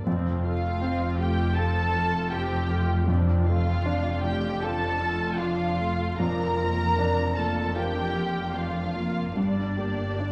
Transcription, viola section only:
0.06 F3 C4
0.44 A3 F4
0.82 F3 C4
1.19 A3 F4
1.57 F3 C4
1.95 A3 F4
2.33 F3 C4
2.70 A3 F4
3.07 F3 D4
3.47 A3 F4
3.85 F3 D4
4.23 A3 F4
4.61 F3 D4
5.01 A3 F4
5.38 F3 D4
5.79 A3 F4
6.18 F3 D4
6.56 A#3 F4
6.96 F3 D4
7.35 A#3 F4
7.75 F3 D4
8.14 A#3 F4
8.54 F3 D4
8.94 A#3 F4
9.36 G3 D4
9.77 A#3 G4
10.19 G3 D4

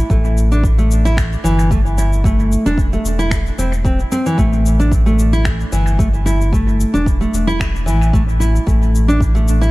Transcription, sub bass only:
0.10 A1
1.44 G1
2.66 E1
3.04 E1
3.58 E1
4.38 A1
5.72 G1
6.94 E1
7.33 E1
7.87 A1
8.67 A1

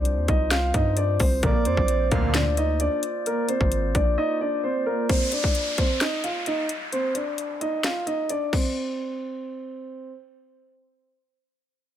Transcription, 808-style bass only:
Already playing: C2
0.17 D#2
0.28 C2
0.74 G2
1.20 C2
1.43 A#1
1.66 F2
1.77 A#1
2.12 D2
3.61 G#1
3.95 A#1

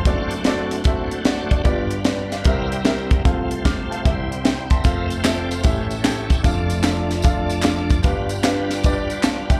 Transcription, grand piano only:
Already playing: A5 C6
0.06 F#1 F#2 C4 F#4 A4 D5
0.46 C4 F#4 A4 D5
0.85 C4 F#4 A4 E5
1.26 D5 F#5
1.52 D5
1.65 G1 G2 B3 F4 G4 D5
2.06 B4 D5
2.32 D5 F5
2.45 C2 C3 C4 G4 A#4 E5
2.85 C4 G4 A#4 E5
3.25 C2 C3 C4 F4 A4 F5
3.65 D6 F6
3.91 F5 A5
4.04 C2 C3 C4 E4 G4 E5
4.44 E5 G5
4.71 A5 C6
4.84 F1 F2 C4 F4 A4 F5
5.24 C4 F4 A4 E5
5.64 A1 A2 C#4 G4 A4 E5
6.03 C#4 G4 A4 G5
6.43 F1 F2 D4 F4 A4 F5
6.83 D4 F4 A4 F5
7.24 D4 F4 A4 F5
7.63 D4 F4 A4 F5
8.03 G1 G2 D4 G4 B4 F5
8.43 D4 G4 B4 F5
8.85 D4 G4 B4 D5
9.25 F5 A5
9.50 E5 G5

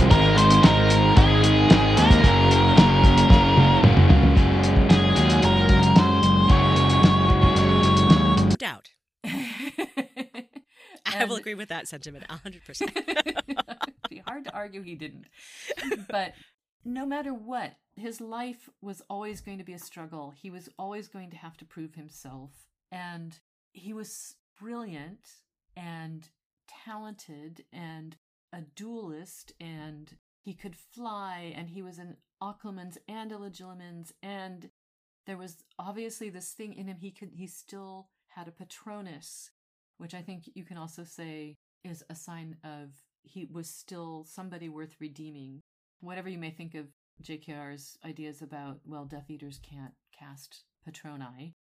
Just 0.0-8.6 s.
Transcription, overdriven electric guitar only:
Already playing: G#3
0.09 G#2 D#3 G#3 C4 D#4
0.36 G#3 C4 D#4
0.62 D#3 G#3 C4 D#4
1.16 G#2 D#3 G#3 C4 D#4
1.42 G#3 C4 D#4
1.69 D#3 G#3 C4 D#4
1.97 G#3 C4 D#4
2.21 F#2 C#3 F#3 A#3 C#4
2.49 F#3 A#3 C#4
2.75 C#3 F#3 A#3 C#4
3.28 F#2 C#3 F#3 A#3 C#4
3.55 F#3 A#3 C#4
3.82 C#3 F#3 A#3 C#4
4.08 F#3 A#3 C#4
4.35 F#3 G#3 C#4 F#4
5.15 F#3 G#3 C#4 F#4
6.48 F#3 G#3 C#4 F#4
7.28 F#3 G#3 C#4 F#4

